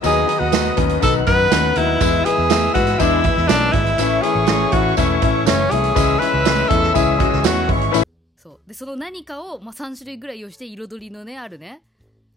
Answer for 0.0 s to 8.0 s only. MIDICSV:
0, 0, Header, 1, 7, 480
1, 0, Start_track
1, 0, Tempo, 493827
1, 35, Time_signature, 4, 2, 24, 8
1, 7812, End_track
2, 0, Start_track
2, 0, Title_t, "Violin section"
2, 0, Program_c, 0, 48
2, 24, Note_on_c, 0, 87, 81
2, 28, Note_on_c, 0, 75, 81
2, 971, Note_off_c, 0, 87, 0
2, 972, Note_off_c, 0, 75, 0
2, 997, Note_on_c, 0, 90, 82
2, 1000, Note_on_c, 0, 78, 67
2, 1937, Note_off_c, 0, 90, 0
2, 1939, Note_off_c, 0, 78, 0
2, 1967, Note_on_c, 0, 88, 88
2, 1969, Note_on_c, 0, 76, 76
2, 3843, Note_off_c, 0, 88, 0
2, 3844, Note_off_c, 0, 76, 0
2, 3875, Note_on_c, 0, 85, 93
2, 3880, Note_on_c, 0, 73, 76
2, 5756, Note_off_c, 0, 85, 0
2, 5758, Note_off_c, 0, 73, 0
2, 5785, Note_on_c, 0, 76, 84
2, 5794, Note_on_c, 0, 88, 94
2, 7200, Note_off_c, 0, 76, 0
2, 7204, Note_off_c, 0, 88, 0
2, 7232, Note_on_c, 0, 85, 88
2, 7235, Note_on_c, 0, 73, 87
2, 7703, Note_off_c, 0, 85, 0
2, 7704, Note_off_c, 0, 73, 0
2, 7707, Note_on_c, 0, 83, 87
2, 7708, Note_on_c, 0, 71, 84
2, 7812, Note_off_c, 0, 71, 0
2, 7812, Note_off_c, 0, 83, 0
2, 7812, End_track
3, 0, Start_track
3, 0, Title_t, "Tonewheel organ"
3, 0, Program_c, 1, 16
3, 29, Note_on_c, 1, 75, 63
3, 29, Note_on_c, 1, 83, 76
3, 30, Note_on_c, 1, 71, 65
3, 30, Note_on_c, 1, 78, 56
3, 1934, Note_off_c, 1, 75, 0
3, 1934, Note_off_c, 1, 78, 0
3, 1957, Note_on_c, 1, 76, 63
3, 1960, Note_on_c, 1, 80, 63
3, 3834, Note_off_c, 1, 71, 0
3, 3834, Note_off_c, 1, 83, 0
3, 3858, Note_off_c, 1, 80, 0
3, 3884, Note_on_c, 1, 85, 76
3, 3888, Note_on_c, 1, 73, 66
3, 5799, Note_on_c, 1, 80, 64
3, 7696, Note_off_c, 1, 80, 0
3, 7812, Note_off_c, 1, 73, 0
3, 7812, Note_off_c, 1, 76, 0
3, 7812, Note_off_c, 1, 85, 0
3, 7812, End_track
4, 0, Start_track
4, 0, Title_t, "Tenor saxophone"
4, 0, Program_c, 2, 66
4, 62, Note_on_c, 2, 68, 99
4, 380, Note_on_c, 2, 66, 86
4, 395, Note_off_c, 2, 68, 0
4, 749, Note_off_c, 2, 66, 0
4, 1005, Note_on_c, 2, 69, 90
4, 1111, Note_off_c, 2, 69, 0
4, 1235, Note_on_c, 2, 71, 111
4, 1726, Note_on_c, 2, 64, 94
4, 1741, Note_off_c, 2, 71, 0
4, 2193, Note_on_c, 2, 68, 105
4, 2208, Note_off_c, 2, 64, 0
4, 2657, Note_off_c, 2, 68, 0
4, 2663, Note_on_c, 2, 66, 97
4, 2912, Note_on_c, 2, 64, 96
4, 2926, Note_off_c, 2, 66, 0
4, 3377, Note_on_c, 2, 62, 103
4, 3391, Note_off_c, 2, 64, 0
4, 3618, Note_on_c, 2, 64, 98
4, 3632, Note_off_c, 2, 62, 0
4, 4103, Note_on_c, 2, 68, 98
4, 4118, Note_off_c, 2, 64, 0
4, 4595, Note_on_c, 2, 66, 87
4, 4609, Note_off_c, 2, 68, 0
4, 4826, Note_off_c, 2, 66, 0
4, 4832, Note_on_c, 2, 64, 86
4, 5310, Note_on_c, 2, 61, 98
4, 5325, Note_off_c, 2, 64, 0
4, 5552, Note_on_c, 2, 68, 93
4, 5567, Note_off_c, 2, 61, 0
4, 6017, Note_on_c, 2, 71, 106
4, 6032, Note_off_c, 2, 68, 0
4, 6500, Note_on_c, 2, 69, 102
4, 6515, Note_off_c, 2, 71, 0
4, 6747, Note_off_c, 2, 69, 0
4, 6758, Note_on_c, 2, 68, 89
4, 7239, Note_on_c, 2, 66, 94
4, 7254, Note_off_c, 2, 68, 0
4, 7476, Note_off_c, 2, 66, 0
4, 7812, End_track
5, 0, Start_track
5, 0, Title_t, "Grand piano"
5, 0, Program_c, 3, 0
5, 17, Note_on_c, 3, 51, 98
5, 25, Note_on_c, 3, 54, 98
5, 32, Note_on_c, 3, 59, 93
5, 40, Note_on_c, 3, 63, 114
5, 206, Note_off_c, 3, 51, 0
5, 211, Note_off_c, 3, 54, 0
5, 214, Note_off_c, 3, 59, 0
5, 218, Note_off_c, 3, 63, 0
5, 255, Note_on_c, 3, 51, 78
5, 262, Note_on_c, 3, 54, 68
5, 266, Note_on_c, 3, 59, 66
5, 272, Note_on_c, 3, 63, 83
5, 445, Note_off_c, 3, 51, 0
5, 449, Note_off_c, 3, 54, 0
5, 451, Note_off_c, 3, 59, 0
5, 454, Note_off_c, 3, 63, 0
5, 491, Note_on_c, 3, 51, 77
5, 497, Note_on_c, 3, 54, 68
5, 503, Note_on_c, 3, 59, 65
5, 512, Note_on_c, 3, 63, 81
5, 684, Note_off_c, 3, 51, 0
5, 686, Note_off_c, 3, 54, 0
5, 690, Note_off_c, 3, 59, 0
5, 694, Note_off_c, 3, 63, 0
5, 737, Note_on_c, 3, 51, 76
5, 739, Note_on_c, 3, 54, 68
5, 743, Note_on_c, 3, 59, 75
5, 753, Note_on_c, 3, 61, 87
5, 927, Note_off_c, 3, 51, 0
5, 927, Note_off_c, 3, 54, 0
5, 929, Note_off_c, 3, 59, 0
5, 935, Note_off_c, 3, 61, 0
5, 973, Note_on_c, 3, 51, 91
5, 986, Note_on_c, 3, 54, 86
5, 991, Note_on_c, 3, 59, 88
5, 999, Note_on_c, 3, 63, 103
5, 1165, Note_off_c, 3, 51, 0
5, 1171, Note_off_c, 3, 54, 0
5, 1174, Note_off_c, 3, 59, 0
5, 1178, Note_off_c, 3, 63, 0
5, 1230, Note_on_c, 3, 51, 80
5, 1235, Note_on_c, 3, 54, 77
5, 1243, Note_on_c, 3, 59, 73
5, 1250, Note_on_c, 3, 63, 95
5, 1413, Note_off_c, 3, 51, 0
5, 1416, Note_off_c, 3, 54, 0
5, 1419, Note_off_c, 3, 59, 0
5, 1423, Note_off_c, 3, 63, 0
5, 1464, Note_on_c, 3, 51, 74
5, 1468, Note_on_c, 3, 54, 70
5, 1482, Note_on_c, 3, 59, 71
5, 1483, Note_on_c, 3, 61, 83
5, 1650, Note_off_c, 3, 51, 0
5, 1652, Note_off_c, 3, 54, 0
5, 1659, Note_off_c, 3, 59, 0
5, 1660, Note_off_c, 3, 61, 0
5, 1713, Note_on_c, 3, 51, 79
5, 1717, Note_on_c, 3, 54, 75
5, 1722, Note_on_c, 3, 59, 69
5, 1726, Note_on_c, 3, 63, 86
5, 1895, Note_off_c, 3, 51, 0
5, 1897, Note_off_c, 3, 54, 0
5, 1899, Note_off_c, 3, 59, 0
5, 1901, Note_off_c, 3, 63, 0
5, 1949, Note_on_c, 3, 52, 93
5, 1957, Note_on_c, 3, 56, 93
5, 1964, Note_on_c, 3, 59, 80
5, 1967, Note_on_c, 3, 64, 111
5, 2133, Note_off_c, 3, 52, 0
5, 2137, Note_off_c, 3, 56, 0
5, 2140, Note_off_c, 3, 59, 0
5, 2142, Note_off_c, 3, 64, 0
5, 2197, Note_on_c, 3, 52, 76
5, 2202, Note_on_c, 3, 56, 63
5, 2208, Note_on_c, 3, 59, 68
5, 2216, Note_on_c, 3, 64, 74
5, 2377, Note_off_c, 3, 52, 0
5, 2379, Note_off_c, 3, 56, 0
5, 2382, Note_off_c, 3, 59, 0
5, 2386, Note_off_c, 3, 64, 0
5, 2423, Note_on_c, 3, 52, 76
5, 2426, Note_on_c, 3, 56, 70
5, 2432, Note_on_c, 3, 59, 69
5, 2438, Note_on_c, 3, 64, 86
5, 2610, Note_off_c, 3, 52, 0
5, 2611, Note_off_c, 3, 56, 0
5, 2614, Note_off_c, 3, 59, 0
5, 2617, Note_off_c, 3, 64, 0
5, 2657, Note_on_c, 3, 52, 80
5, 2666, Note_on_c, 3, 56, 70
5, 2669, Note_on_c, 3, 59, 74
5, 2673, Note_on_c, 3, 64, 89
5, 2847, Note_off_c, 3, 52, 0
5, 2851, Note_off_c, 3, 56, 0
5, 2853, Note_off_c, 3, 59, 0
5, 2855, Note_off_c, 3, 64, 0
5, 2902, Note_on_c, 3, 52, 92
5, 2908, Note_on_c, 3, 56, 94
5, 2911, Note_on_c, 3, 59, 85
5, 2921, Note_on_c, 3, 62, 115
5, 3089, Note_off_c, 3, 52, 0
5, 3092, Note_off_c, 3, 56, 0
5, 3093, Note_off_c, 3, 59, 0
5, 3099, Note_off_c, 3, 62, 0
5, 3146, Note_on_c, 3, 52, 82
5, 3148, Note_on_c, 3, 56, 70
5, 3156, Note_on_c, 3, 59, 71
5, 3156, Note_on_c, 3, 64, 99
5, 3331, Note_off_c, 3, 52, 0
5, 3332, Note_off_c, 3, 56, 0
5, 3336, Note_off_c, 3, 59, 0
5, 3336, Note_off_c, 3, 64, 0
5, 3372, Note_on_c, 3, 52, 83
5, 3382, Note_on_c, 3, 56, 74
5, 3388, Note_on_c, 3, 59, 72
5, 3392, Note_on_c, 3, 61, 84
5, 3564, Note_off_c, 3, 52, 0
5, 3569, Note_off_c, 3, 56, 0
5, 3572, Note_off_c, 3, 59, 0
5, 3574, Note_off_c, 3, 61, 0
5, 3623, Note_on_c, 3, 52, 79
5, 3629, Note_on_c, 3, 56, 68
5, 3636, Note_on_c, 3, 59, 75
5, 3645, Note_on_c, 3, 64, 86
5, 3809, Note_off_c, 3, 52, 0
5, 3813, Note_off_c, 3, 56, 0
5, 3816, Note_off_c, 3, 59, 0
5, 3821, Note_off_c, 3, 64, 0
5, 3869, Note_on_c, 3, 52, 103
5, 3876, Note_on_c, 3, 57, 81
5, 3881, Note_on_c, 3, 61, 84
5, 3885, Note_on_c, 3, 64, 109
5, 4052, Note_off_c, 3, 52, 0
5, 4056, Note_off_c, 3, 57, 0
5, 4059, Note_off_c, 3, 61, 0
5, 4060, Note_off_c, 3, 64, 0
5, 4104, Note_on_c, 3, 52, 77
5, 4112, Note_on_c, 3, 57, 73
5, 4118, Note_on_c, 3, 61, 67
5, 4124, Note_on_c, 3, 64, 81
5, 4290, Note_off_c, 3, 52, 0
5, 4294, Note_off_c, 3, 57, 0
5, 4297, Note_off_c, 3, 61, 0
5, 4300, Note_off_c, 3, 64, 0
5, 4347, Note_on_c, 3, 52, 86
5, 4357, Note_on_c, 3, 57, 74
5, 4357, Note_on_c, 3, 61, 75
5, 4363, Note_on_c, 3, 64, 83
5, 4531, Note_off_c, 3, 52, 0
5, 4536, Note_off_c, 3, 57, 0
5, 4536, Note_off_c, 3, 61, 0
5, 4540, Note_off_c, 3, 64, 0
5, 4584, Note_on_c, 3, 52, 83
5, 4591, Note_on_c, 3, 57, 72
5, 4598, Note_on_c, 3, 61, 68
5, 4603, Note_on_c, 3, 64, 86
5, 4770, Note_off_c, 3, 52, 0
5, 4773, Note_off_c, 3, 57, 0
5, 4777, Note_off_c, 3, 61, 0
5, 4780, Note_off_c, 3, 64, 0
5, 4831, Note_on_c, 3, 52, 96
5, 4833, Note_on_c, 3, 57, 98
5, 4841, Note_on_c, 3, 61, 96
5, 4850, Note_on_c, 3, 64, 104
5, 5013, Note_off_c, 3, 52, 0
5, 5014, Note_off_c, 3, 57, 0
5, 5018, Note_off_c, 3, 61, 0
5, 5023, Note_off_c, 3, 64, 0
5, 5067, Note_on_c, 3, 52, 75
5, 5068, Note_on_c, 3, 57, 81
5, 5076, Note_on_c, 3, 61, 80
5, 5080, Note_on_c, 3, 64, 88
5, 5251, Note_off_c, 3, 52, 0
5, 5252, Note_off_c, 3, 57, 0
5, 5256, Note_off_c, 3, 61, 0
5, 5258, Note_off_c, 3, 64, 0
5, 5302, Note_on_c, 3, 52, 83
5, 5306, Note_on_c, 3, 57, 68
5, 5314, Note_on_c, 3, 61, 67
5, 5321, Note_on_c, 3, 64, 85
5, 5489, Note_off_c, 3, 52, 0
5, 5491, Note_off_c, 3, 57, 0
5, 5495, Note_off_c, 3, 61, 0
5, 5498, Note_off_c, 3, 64, 0
5, 5546, Note_on_c, 3, 52, 75
5, 5551, Note_on_c, 3, 57, 72
5, 5554, Note_on_c, 3, 61, 66
5, 5565, Note_on_c, 3, 64, 91
5, 5731, Note_off_c, 3, 52, 0
5, 5733, Note_off_c, 3, 57, 0
5, 5735, Note_off_c, 3, 61, 0
5, 5740, Note_off_c, 3, 64, 0
5, 5779, Note_on_c, 3, 52, 98
5, 5787, Note_on_c, 3, 56, 96
5, 5791, Note_on_c, 3, 61, 96
5, 5798, Note_on_c, 3, 64, 113
5, 5967, Note_off_c, 3, 52, 0
5, 5971, Note_off_c, 3, 56, 0
5, 5973, Note_off_c, 3, 61, 0
5, 5976, Note_off_c, 3, 64, 0
5, 6023, Note_on_c, 3, 52, 78
5, 6028, Note_on_c, 3, 56, 77
5, 6040, Note_on_c, 3, 61, 69
5, 6040, Note_on_c, 3, 64, 83
5, 6209, Note_off_c, 3, 52, 0
5, 6211, Note_off_c, 3, 56, 0
5, 6217, Note_off_c, 3, 61, 0
5, 6217, Note_off_c, 3, 64, 0
5, 6259, Note_on_c, 3, 52, 75
5, 6269, Note_on_c, 3, 56, 79
5, 6272, Note_on_c, 3, 61, 69
5, 6281, Note_on_c, 3, 64, 79
5, 6447, Note_off_c, 3, 52, 0
5, 6452, Note_off_c, 3, 56, 0
5, 6453, Note_off_c, 3, 61, 0
5, 6458, Note_off_c, 3, 64, 0
5, 6492, Note_on_c, 3, 52, 78
5, 6504, Note_on_c, 3, 56, 71
5, 6506, Note_on_c, 3, 61, 74
5, 6511, Note_on_c, 3, 64, 92
5, 6683, Note_off_c, 3, 52, 0
5, 6689, Note_off_c, 3, 56, 0
5, 6690, Note_off_c, 3, 61, 0
5, 6693, Note_off_c, 3, 64, 0
5, 6735, Note_on_c, 3, 52, 94
5, 6745, Note_on_c, 3, 56, 80
5, 6749, Note_on_c, 3, 61, 87
5, 6752, Note_on_c, 3, 64, 116
5, 6925, Note_off_c, 3, 52, 0
5, 6929, Note_off_c, 3, 56, 0
5, 6932, Note_off_c, 3, 61, 0
5, 6933, Note_off_c, 3, 64, 0
5, 6970, Note_on_c, 3, 52, 81
5, 6981, Note_on_c, 3, 56, 80
5, 6987, Note_on_c, 3, 61, 83
5, 6993, Note_on_c, 3, 66, 92
5, 7162, Note_off_c, 3, 52, 0
5, 7168, Note_off_c, 3, 56, 0
5, 7171, Note_off_c, 3, 61, 0
5, 7174, Note_off_c, 3, 66, 0
5, 7217, Note_on_c, 3, 52, 68
5, 7223, Note_on_c, 3, 56, 71
5, 7232, Note_on_c, 3, 61, 68
5, 7233, Note_on_c, 3, 64, 80
5, 7405, Note_off_c, 3, 52, 0
5, 7408, Note_off_c, 3, 56, 0
5, 7413, Note_off_c, 3, 61, 0
5, 7414, Note_off_c, 3, 64, 0
5, 7456, Note_on_c, 3, 52, 74
5, 7463, Note_on_c, 3, 56, 76
5, 7465, Note_on_c, 3, 61, 69
5, 7475, Note_on_c, 3, 64, 87
5, 7645, Note_off_c, 3, 52, 0
5, 7648, Note_off_c, 3, 56, 0
5, 7649, Note_off_c, 3, 61, 0
5, 7654, Note_off_c, 3, 64, 0
5, 7694, Note_on_c, 3, 52, 127
5, 7703, Note_on_c, 3, 57, 117
5, 7714, Note_on_c, 3, 61, 106
5, 7717, Note_on_c, 3, 64, 127
5, 7812, Note_off_c, 3, 52, 0
5, 7812, Note_off_c, 3, 57, 0
5, 7812, Note_off_c, 3, 61, 0
5, 7812, Note_off_c, 3, 64, 0
5, 7812, End_track
6, 0, Start_track
6, 0, Title_t, "Fingered electric bass"
6, 0, Program_c, 4, 33
6, 38, Note_on_c, 4, 39, 99
6, 224, Note_off_c, 4, 39, 0
6, 394, Note_on_c, 4, 39, 88
6, 675, Note_off_c, 4, 39, 0
6, 756, Note_on_c, 4, 39, 81
6, 943, Note_off_c, 4, 39, 0
6, 1002, Note_on_c, 4, 35, 98
6, 1187, Note_off_c, 4, 35, 0
6, 1239, Note_on_c, 4, 42, 89
6, 1425, Note_off_c, 4, 42, 0
6, 1474, Note_on_c, 4, 39, 99
6, 1662, Note_off_c, 4, 39, 0
6, 1715, Note_on_c, 4, 39, 98
6, 1902, Note_off_c, 4, 39, 0
6, 1954, Note_on_c, 4, 40, 91
6, 2142, Note_off_c, 4, 40, 0
6, 2313, Note_on_c, 4, 40, 84
6, 2595, Note_off_c, 4, 40, 0
6, 2674, Note_on_c, 4, 44, 85
6, 2862, Note_off_c, 4, 44, 0
6, 2916, Note_on_c, 4, 40, 96
6, 3196, Note_off_c, 4, 40, 0
6, 3281, Note_on_c, 4, 40, 81
6, 3373, Note_off_c, 4, 40, 0
6, 3398, Note_on_c, 4, 35, 98
6, 3584, Note_off_c, 4, 35, 0
6, 3633, Note_on_c, 4, 32, 100
6, 3821, Note_off_c, 4, 32, 0
6, 3872, Note_on_c, 4, 33, 99
6, 4061, Note_off_c, 4, 33, 0
6, 4229, Note_on_c, 4, 33, 100
6, 4512, Note_off_c, 4, 33, 0
6, 4596, Note_on_c, 4, 33, 89
6, 4782, Note_off_c, 4, 33, 0
6, 4843, Note_on_c, 4, 28, 99
6, 5027, Note_off_c, 4, 28, 0
6, 5082, Note_on_c, 4, 33, 99
6, 5312, Note_on_c, 4, 30, 100
6, 5327, Note_off_c, 4, 33, 0
6, 5500, Note_off_c, 4, 30, 0
6, 5554, Note_on_c, 4, 36, 88
6, 5741, Note_off_c, 4, 36, 0
6, 5797, Note_on_c, 4, 37, 116
6, 5983, Note_off_c, 4, 37, 0
6, 6156, Note_on_c, 4, 37, 113
6, 6436, Note_off_c, 4, 37, 0
6, 6520, Note_on_c, 4, 40, 103
6, 6704, Note_off_c, 4, 40, 0
6, 6762, Note_on_c, 4, 37, 99
6, 7039, Note_off_c, 4, 37, 0
6, 7126, Note_on_c, 4, 37, 88
6, 7215, Note_off_c, 4, 37, 0
6, 7238, Note_on_c, 4, 40, 100
6, 7475, Note_on_c, 4, 32, 79
6, 7490, Note_off_c, 4, 40, 0
6, 7662, Note_off_c, 4, 32, 0
6, 7723, Note_on_c, 4, 33, 93
6, 7812, Note_off_c, 4, 33, 0
6, 7812, End_track
7, 0, Start_track
7, 0, Title_t, "Drums"
7, 33, Note_on_c, 9, 42, 90
7, 39, Note_on_c, 9, 54, 86
7, 130, Note_off_c, 9, 42, 0
7, 136, Note_off_c, 9, 54, 0
7, 279, Note_on_c, 9, 42, 77
7, 376, Note_off_c, 9, 42, 0
7, 505, Note_on_c, 9, 42, 77
7, 512, Note_on_c, 9, 54, 83
7, 514, Note_on_c, 9, 38, 116
7, 602, Note_off_c, 9, 42, 0
7, 609, Note_off_c, 9, 54, 0
7, 611, Note_off_c, 9, 38, 0
7, 747, Note_on_c, 9, 42, 82
7, 756, Note_on_c, 9, 36, 98
7, 844, Note_off_c, 9, 42, 0
7, 854, Note_off_c, 9, 36, 0
7, 868, Note_on_c, 9, 42, 52
7, 965, Note_off_c, 9, 42, 0
7, 993, Note_on_c, 9, 42, 73
7, 998, Note_on_c, 9, 54, 83
7, 999, Note_on_c, 9, 36, 88
7, 1090, Note_off_c, 9, 42, 0
7, 1095, Note_off_c, 9, 54, 0
7, 1096, Note_off_c, 9, 36, 0
7, 1229, Note_on_c, 9, 42, 72
7, 1238, Note_on_c, 9, 36, 95
7, 1326, Note_off_c, 9, 42, 0
7, 1335, Note_off_c, 9, 36, 0
7, 1471, Note_on_c, 9, 42, 103
7, 1473, Note_on_c, 9, 38, 113
7, 1475, Note_on_c, 9, 54, 91
7, 1569, Note_off_c, 9, 42, 0
7, 1570, Note_off_c, 9, 38, 0
7, 1573, Note_off_c, 9, 54, 0
7, 1706, Note_on_c, 9, 42, 74
7, 1803, Note_off_c, 9, 42, 0
7, 1947, Note_on_c, 9, 42, 78
7, 1953, Note_on_c, 9, 36, 106
7, 1953, Note_on_c, 9, 54, 85
7, 2044, Note_off_c, 9, 42, 0
7, 2050, Note_off_c, 9, 36, 0
7, 2050, Note_off_c, 9, 54, 0
7, 2194, Note_on_c, 9, 42, 77
7, 2291, Note_off_c, 9, 42, 0
7, 2425, Note_on_c, 9, 42, 83
7, 2432, Note_on_c, 9, 54, 81
7, 2434, Note_on_c, 9, 38, 116
7, 2522, Note_off_c, 9, 42, 0
7, 2529, Note_off_c, 9, 54, 0
7, 2531, Note_off_c, 9, 38, 0
7, 2670, Note_on_c, 9, 42, 78
7, 2676, Note_on_c, 9, 36, 99
7, 2677, Note_on_c, 9, 38, 33
7, 2767, Note_off_c, 9, 42, 0
7, 2773, Note_off_c, 9, 36, 0
7, 2774, Note_off_c, 9, 38, 0
7, 2787, Note_on_c, 9, 42, 52
7, 2791, Note_on_c, 9, 38, 37
7, 2884, Note_off_c, 9, 42, 0
7, 2888, Note_off_c, 9, 38, 0
7, 2911, Note_on_c, 9, 42, 77
7, 2913, Note_on_c, 9, 54, 82
7, 2917, Note_on_c, 9, 36, 90
7, 3008, Note_off_c, 9, 42, 0
7, 3010, Note_off_c, 9, 54, 0
7, 3014, Note_off_c, 9, 36, 0
7, 3147, Note_on_c, 9, 42, 75
7, 3156, Note_on_c, 9, 36, 105
7, 3244, Note_off_c, 9, 42, 0
7, 3254, Note_off_c, 9, 36, 0
7, 3276, Note_on_c, 9, 38, 35
7, 3374, Note_off_c, 9, 38, 0
7, 3392, Note_on_c, 9, 42, 101
7, 3393, Note_on_c, 9, 38, 113
7, 3395, Note_on_c, 9, 54, 84
7, 3489, Note_off_c, 9, 42, 0
7, 3490, Note_off_c, 9, 38, 0
7, 3492, Note_off_c, 9, 54, 0
7, 3628, Note_on_c, 9, 42, 74
7, 3632, Note_on_c, 9, 36, 98
7, 3725, Note_off_c, 9, 42, 0
7, 3729, Note_off_c, 9, 36, 0
7, 3756, Note_on_c, 9, 42, 53
7, 3853, Note_off_c, 9, 42, 0
7, 3868, Note_on_c, 9, 42, 88
7, 3875, Note_on_c, 9, 54, 84
7, 3966, Note_off_c, 9, 42, 0
7, 3972, Note_off_c, 9, 54, 0
7, 4114, Note_on_c, 9, 42, 78
7, 4211, Note_off_c, 9, 42, 0
7, 4339, Note_on_c, 9, 42, 76
7, 4348, Note_on_c, 9, 38, 127
7, 4351, Note_on_c, 9, 54, 81
7, 4436, Note_off_c, 9, 42, 0
7, 4446, Note_off_c, 9, 38, 0
7, 4448, Note_off_c, 9, 54, 0
7, 4587, Note_on_c, 9, 42, 79
7, 4596, Note_on_c, 9, 36, 97
7, 4684, Note_off_c, 9, 42, 0
7, 4693, Note_off_c, 9, 36, 0
7, 4832, Note_on_c, 9, 54, 80
7, 4836, Note_on_c, 9, 42, 76
7, 4839, Note_on_c, 9, 36, 92
7, 4929, Note_off_c, 9, 54, 0
7, 4933, Note_off_c, 9, 42, 0
7, 4936, Note_off_c, 9, 36, 0
7, 5071, Note_on_c, 9, 42, 73
7, 5078, Note_on_c, 9, 36, 93
7, 5169, Note_off_c, 9, 42, 0
7, 5175, Note_off_c, 9, 36, 0
7, 5312, Note_on_c, 9, 54, 96
7, 5318, Note_on_c, 9, 42, 99
7, 5319, Note_on_c, 9, 38, 108
7, 5409, Note_off_c, 9, 54, 0
7, 5415, Note_off_c, 9, 42, 0
7, 5416, Note_off_c, 9, 38, 0
7, 5551, Note_on_c, 9, 42, 68
7, 5648, Note_off_c, 9, 42, 0
7, 5672, Note_on_c, 9, 42, 50
7, 5770, Note_off_c, 9, 42, 0
7, 5795, Note_on_c, 9, 36, 103
7, 5796, Note_on_c, 9, 42, 86
7, 5799, Note_on_c, 9, 54, 87
7, 5892, Note_off_c, 9, 36, 0
7, 5893, Note_off_c, 9, 42, 0
7, 5896, Note_off_c, 9, 54, 0
7, 6043, Note_on_c, 9, 42, 74
7, 6141, Note_off_c, 9, 42, 0
7, 6271, Note_on_c, 9, 42, 85
7, 6273, Note_on_c, 9, 54, 83
7, 6280, Note_on_c, 9, 38, 125
7, 6368, Note_off_c, 9, 42, 0
7, 6370, Note_off_c, 9, 54, 0
7, 6377, Note_off_c, 9, 38, 0
7, 6516, Note_on_c, 9, 42, 82
7, 6519, Note_on_c, 9, 36, 107
7, 6613, Note_off_c, 9, 42, 0
7, 6616, Note_off_c, 9, 36, 0
7, 6641, Note_on_c, 9, 38, 37
7, 6739, Note_off_c, 9, 38, 0
7, 6758, Note_on_c, 9, 54, 80
7, 6762, Note_on_c, 9, 36, 85
7, 6765, Note_on_c, 9, 42, 79
7, 6855, Note_off_c, 9, 54, 0
7, 6859, Note_off_c, 9, 36, 0
7, 6862, Note_off_c, 9, 42, 0
7, 6996, Note_on_c, 9, 42, 74
7, 7000, Note_on_c, 9, 36, 98
7, 7093, Note_off_c, 9, 42, 0
7, 7097, Note_off_c, 9, 36, 0
7, 7123, Note_on_c, 9, 38, 37
7, 7220, Note_off_c, 9, 38, 0
7, 7234, Note_on_c, 9, 54, 101
7, 7238, Note_on_c, 9, 42, 89
7, 7239, Note_on_c, 9, 38, 108
7, 7331, Note_off_c, 9, 54, 0
7, 7335, Note_off_c, 9, 42, 0
7, 7337, Note_off_c, 9, 38, 0
7, 7473, Note_on_c, 9, 46, 51
7, 7475, Note_on_c, 9, 36, 102
7, 7571, Note_off_c, 9, 46, 0
7, 7572, Note_off_c, 9, 36, 0
7, 7596, Note_on_c, 9, 42, 49
7, 7693, Note_off_c, 9, 42, 0
7, 7717, Note_on_c, 9, 54, 79
7, 7720, Note_on_c, 9, 42, 88
7, 7812, Note_off_c, 9, 42, 0
7, 7812, Note_off_c, 9, 54, 0
7, 7812, End_track
0, 0, End_of_file